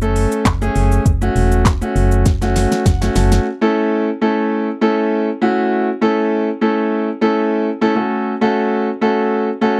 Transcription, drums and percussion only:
0.02 shaker
0.16 open hi-hat, shaker
0.32 shaker
0.45 kick, snare, clap, closed hi-hat, shaker
0.62 shaker
0.76 open hi-hat, shaker
0.92 shaker
1.06 kick, closed hi-hat, shaker
1.22 shaker
1.36 open hi-hat, shaker
1.52 shaker
1.65 kick, snare, clap, closed hi-hat, shaker
1.82 shaker
1.96 open hi-hat, shaker
2.12 shaker
2.26 kick, snare, closed hi-hat, shaker
2.42 snare, shaker
2.56 snare, open hi-hat, shaker
2.72 snare, shaker
2.86 kick, snare, closed hi-hat, shaker
3.02 snare, shaker
3.15 snare, open hi-hat, shaker
3.32 snare, shaker

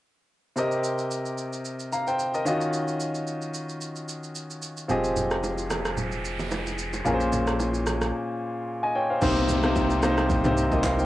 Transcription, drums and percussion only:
0.57 shaker
0.72 shaker
0.84 shaker
0.98 shaker
1.11 shaker
1.25 shaker
1.38 shaker
1.53 shaker
1.65 shaker
1.79 shaker
1.92 shaker
2.07 shaker
2.19 shaker
2.34 shaker
2.46 shaker
2.61 shaker
2.73 shaker
2.88 shaker
3.00 shaker
3.15 shaker
3.27 shaker
3.42 shaker
3.54 shaker
3.69 shaker
3.81 shaker
3.96 shaker
4.09 shaker
4.23 shaker
4.35 shaker
4.50 shaker
4.62 shaker
4.77 shaker
4.89 low conga, shaker
5.04 shaker
5.16 low conga, shaker
5.31 cross-stick, shaker
5.44 high bongo, shaker
5.58 shaker
5.70 cross-stick, low bongo, shaker
5.85 cross-stick, shaker
5.97 low conga, shaker
6.12 shaker
6.25 shaker
6.39 low bongo, shaker
6.52 high bongo, shaker
6.67 shaker
6.79 shaker
6.93 high bongo, shaker
7.06 low conga, shaker
7.20 shaker
7.33 low bongo, low conga, shaker
7.47 cross-stick, shaker
7.60 high bongo, shaker
7.74 shaker
7.87 cross-stick, low bongo, shaker
8.02 cross-stick, shaker
9.22 kick, crash, low conga, shaker
9.37 shaker
9.49 low bongo, low conga, shaker
9.63 cross-stick, shaker
9.76 kick, high bongo, shaker
9.90 shaker
10.03 cross-stick, low bongo, shaker
10.18 cross-stick, shaker
10.30 kick, low conga, shaker
10.44 mid tom, shaker
10.57 shaker
10.72 kick, low bongo, shaker
10.84 kick, clap, high bongo, shaker
10.99 shaker

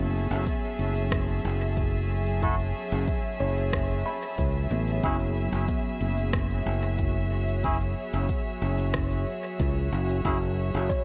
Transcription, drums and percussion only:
0.31 shaker
0.47 kick, shaker
0.96 shaker
1.12 kick, cross-stick, shaker
1.28 shaker
1.61 shaker
1.77 kick, shaker
2.26 shaker
2.42 kick, shaker
2.59 shaker
2.92 shaker
3.07 kick, shaker
3.57 shaker
3.73 kick, cross-stick, shaker
3.90 shaker
4.22 shaker
4.38 kick, shaker
4.87 shaker
5.03 kick, shaker
5.20 shaker
5.52 shaker
5.68 kick, shaker
6.18 shaker
6.33 kick, cross-stick, shaker
6.50 shaker
6.82 shaker
6.98 kick, shaker
7.48 shaker
7.64 kick, shaker
7.81 shaker
8.13 shaker
8.29 kick, shaker
8.78 shaker
8.94 kick, cross-stick, shaker
9.11 shaker
9.44 shaker
9.59 kick, shaker
10.09 shaker
10.25 kick, shaker
10.41 shaker
10.74 shaker
10.90 kick, shaker

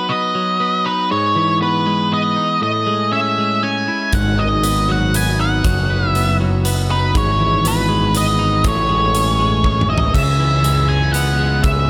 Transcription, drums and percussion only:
4.13 kick, closed hi-hat
4.63 closed hi-hat
5.14 closed hi-hat
5.64 kick, closed hi-hat
6.15 closed hi-hat
6.65 closed hi-hat
7.15 kick, closed hi-hat
7.65 closed hi-hat
8.15 closed hi-hat
8.64 kick, closed hi-hat
9.15 closed hi-hat
9.64 kick
9.81 mid tom
9.98 floor tom
10.14 kick, crash
10.64 closed hi-hat
11.14 closed hi-hat
11.64 kick, closed hi-hat

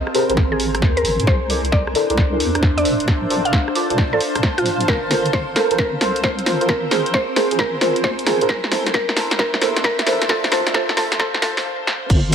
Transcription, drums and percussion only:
0.07 cross-stick
0.15 open hi-hat
0.30 closed hi-hat
0.37 kick, snare
0.60 open hi-hat
0.75 cross-stick, closed hi-hat
0.82 kick, snare
0.97 closed hi-hat
1.05 open hi-hat
1.20 closed hi-hat
1.27 kick, snare
1.50 open hi-hat
1.65 closed hi-hat
1.72 kick, snare
1.87 cross-stick
1.95 open hi-hat
2.10 closed hi-hat
2.18 kick, snare
2.40 open hi-hat
2.55 cross-stick, closed hi-hat
2.63 kick, snare
2.78 closed hi-hat
2.85 open hi-hat
3.00 closed hi-hat
3.08 kick, snare
3.30 open hi-hat
3.45 closed hi-hat
3.53 kick, snare
3.68 cross-stick
3.75 open hi-hat
3.90 closed hi-hat
3.98 kick, snare
4.21 open hi-hat
4.35 cross-stick, closed hi-hat
4.43 kick, snare
4.58 closed hi-hat
4.66 open hi-hat
4.80 closed hi-hat
4.88 kick, snare
5.11 snare, open hi-hat
5.26 closed hi-hat
5.33 kick, snare
5.56 snare, open hi-hat
5.71 closed hi-hat
5.78 kick, snare
6.01 snare, open hi-hat
6.16 closed hi-hat
6.24 kick, snare
6.39 closed hi-hat
6.46 snare, open hi-hat
6.61 closed hi-hat
6.69 kick, snare
6.91 snare, open hi-hat
7.06 closed hi-hat
7.14 kick, snare
7.36 snare, open hi-hat
7.51 closed hi-hat
7.59 kick, snare
7.81 snare, open hi-hat
7.96 closed hi-hat
8.04 kick, snare
8.19 closed hi-hat
8.27 snare, open hi-hat
8.41 closed hi-hat
8.49 kick, snare
8.64 snare
8.72 snare, open hi-hat
8.86 snare, closed hi-hat
8.94 kick, snare
9.09 snare
9.17 snare, open hi-hat
9.31 snare, closed hi-hat
9.39 kick, snare
9.54 snare
9.62 snare, open hi-hat
9.77 snare, closed hi-hat
9.84 kick, snare
9.99 snare, closed hi-hat
10.07 snare, open hi-hat
10.22 snare, closed hi-hat
10.29 kick, snare
10.44 snare, closed hi-hat
10.52 snare, open hi-hat
10.67 snare, closed hi-hat
10.74 kick, snare
10.89 snare
10.97 snare, open hi-hat
11.12 snare, closed hi-hat
11.20 kick, snare
11.34 snare
11.42 snare, open hi-hat
11.57 snare, open hi-hat
11.87 snare
12.10 kick, crash, shaker

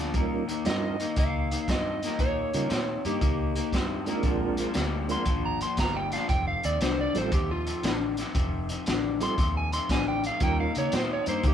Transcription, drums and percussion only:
0.14 kick, closed hi-hat
0.49 closed hi-hat
0.65 snare, closed hi-hat
1.00 closed hi-hat
1.16 kick, closed hi-hat
1.51 closed hi-hat
1.68 kick, snare, closed hi-hat
2.03 snare, closed hi-hat
2.19 kick, closed hi-hat
2.54 closed hi-hat
2.70 snare, closed hi-hat
3.05 closed hi-hat
3.21 kick, closed hi-hat
3.56 closed hi-hat
3.73 kick, snare, closed hi-hat
4.06 closed hi-hat
4.23 kick, closed hi-hat
4.57 closed hi-hat
4.74 snare, closed hi-hat
5.09 closed hi-hat
5.25 kick, closed hi-hat
5.61 closed hi-hat
5.77 kick, snare, closed hi-hat
6.12 snare, closed hi-hat
6.29 kick, closed hi-hat
6.63 closed hi-hat
6.81 snare, closed hi-hat
7.15 closed hi-hat
7.32 kick, closed hi-hat
7.67 closed hi-hat
7.83 snare, closed hi-hat
8.17 snare, closed hi-hat
8.35 kick, closed hi-hat
8.69 closed hi-hat
8.86 snare, closed hi-hat
9.21 closed hi-hat
9.38 kick, closed hi-hat
9.73 closed hi-hat
9.89 kick, snare, closed hi-hat
10.24 closed hi-hat
10.40 kick, closed hi-hat
10.75 closed hi-hat
10.92 snare, closed hi-hat
11.26 closed hi-hat
11.43 kick, closed hi-hat

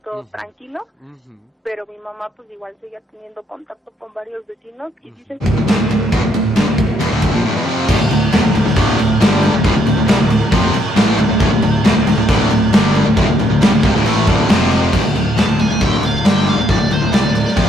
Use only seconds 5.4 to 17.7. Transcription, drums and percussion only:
5.46 kick, ride
5.68 snare, ride
5.91 ride
6.12 kick, ride
6.34 ride
6.56 snare, ride
6.78 kick, ride
7.00 ride
7.22 kick, ride
7.89 kick, crash
8.11 crash
8.32 snare, crash
8.45 snare
8.55 crash
8.67 snare
8.76 kick, crash
8.99 crash
9.21 snare, crash
9.43 crash
9.64 kick, crash
9.87 crash
10.08 snare, crash
10.30 crash
10.52 kick, crash
10.74 crash
10.96 snare, crash
11.18 crash
11.40 kick, crash
11.62 crash
11.84 snare, crash
11.97 snare
12.07 crash
12.29 kick, crash
12.51 crash
12.73 snare, crash
12.95 crash
13.17 kick, crash
13.39 crash
13.62 snare, crash
13.83 kick, crash
13.96 snare
14.06 crash
14.27 kick, crash
14.49 snare, crash
14.71 crash
14.93 kick, crash
15.15 crash
15.38 snare, crash
15.59 crash
15.81 kick, crash
16.03 crash
16.25 snare, crash
16.47 crash
16.69 kick, crash
16.91 crash
17.13 snare, crash
17.35 crash
17.48 snare
17.57 kick, crash

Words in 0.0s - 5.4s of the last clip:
todo tranquilo. Pero mi mamá pues igual seguía teniendo contacto con varios vecinos y dicen